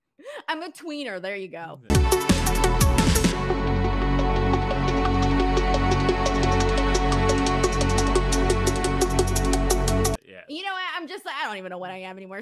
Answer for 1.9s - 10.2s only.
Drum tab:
HH |x-x-xxxxx-x-x-ox|x-x-x-xxx-x-x-xx|x-x-x-xxx-x-x-xx|x-x-x-xxx-x-x-xx|
SH |--xx--xx--x---x-|--xx-xx---x-x-x-|--xx-xx---x-x-x-|--xx-xx---x-x-x-|
SD |----o-------oo-o|----------------|----------------|----------------|
BD |o---------o--o--|----------------|----------------|----------------|

HH |x-x-xxxxx-x-x-xx|x-x-x-xxx-x-x-x-|
SH |--xx-xx---x-x-x-|--xx-xx---x-x-x-|
SD |----------------|----------------|
BD |----------------|----------------|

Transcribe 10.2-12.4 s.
Yeah. You know what? I'm just like, I don't even know what I am anymore.